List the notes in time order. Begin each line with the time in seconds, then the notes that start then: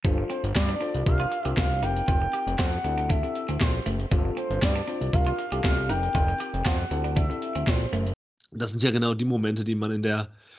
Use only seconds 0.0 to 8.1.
0.04 G1 G3 D4 F4 A4 C5, kick, closed hi-hat
0.18 muted clean electric guitar stroke
0.30 C4 C5, closed hi-hat
0.44 G1, closed hi-hat
0.55 G2 D5, muted clean electric guitar stroke, kick, snare, clap, closed hi-hat
0.69 D4, closed hi-hat
0.81 D4 F4 A4 C5, closed hi-hat
0.94 C2, closed hi-hat
1.06 C2 D4 F4 G4 A#4 F5, kick, closed hi-hat
1.20 F4, closed hi-hat
1.32 muted clean electric guitar stroke, closed hi-hat
1.42 C2 D4 F4 G4 C5 E5, closed hi-hat
1.57 C2 F5, kick, snare, clap, closed hi-hat
1.71 closed hi-hat
1.82 F1 C4 D#4 G4 A#4 G5, closed hi-hat
1.97 closed hi-hat
2.08 F1 F4, kick, closed hi-hat
2.22 muted clean electric guitar stroke
2.33 G4, closed hi-hat
2.47 F1, closed hi-hat
2.59 F2 F4 F#5, kick, snare, clap, closed hi-hat
2.73 closed hi-hat
2.84 D2 C4 E4 G4 A4, muted clean electric guitar stroke, closed hi-hat
2.98 D4, closed hi-hat
3.09 D4 E5, kick, closed hi-hat
3.23 C4 E4 G4 A4, muted clean electric guitar stroke, closed hi-hat
3.35 closed hi-hat
3.48 D2 C4, closed hi-hat
3.60 A#1 C5, kick, snare, clap, closed hi-hat
3.75 closed hi-hat
3.86 F#1 A3, closed hi-hat
4.00 closed hi-hat
4.11 G1 G3 C4 D4 F4 G4, kick, closed hi-hat
4.18 A4
4.25 muted clean electric guitar stroke
4.37 C4 C5, closed hi-hat
4.50 G1, closed hi-hat
4.62 G2 D5, muted clean electric guitar stroke, kick, snare, clap, closed hi-hat
4.76 D4, closed hi-hat
4.87 C4 D4 F4 C5, closed hi-hat
5.01 C2, closed hi-hat
5.13 C2 D4 F4 G4 A#4 F5, kick, closed hi-hat
5.27 F4, closed hi-hat
5.38 muted clean electric guitar stroke, closed hi-hat
5.52 C2 D4 F4 G4 A4, closed hi-hat
5.64 C2 F5, kick, snare, clap, closed hi-hat
5.78 closed hi-hat
5.89 F1 C4 D#4 G4 A#4 G5, closed hi-hat
6.03 closed hi-hat
6.15 F1 F4, kick, closed hi-hat
6.28 muted clean electric guitar stroke, closed hi-hat
6.40 G4, closed hi-hat
6.54 F1, closed hi-hat
6.65 F2 F4 F#5, kick, snare, clap, closed hi-hat
6.79 closed hi-hat
6.91 D2 C4 E4 G4 A4, muted clean electric guitar stroke, closed hi-hat
7.04 D4, closed hi-hat
7.16 D4 E5, kick, closed hi-hat
7.30 C4 E4 G4 A4, muted clean electric guitar stroke, closed hi-hat
7.42 closed hi-hat
7.55 D2 C4, closed hi-hat
7.67 A#1 C5, kick, snare, clap, closed hi-hat
7.81 closed hi-hat
7.93 F#1 A3, closed hi-hat
8.07 closed hi-hat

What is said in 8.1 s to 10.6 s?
das sind ja genau die Momente, die man in der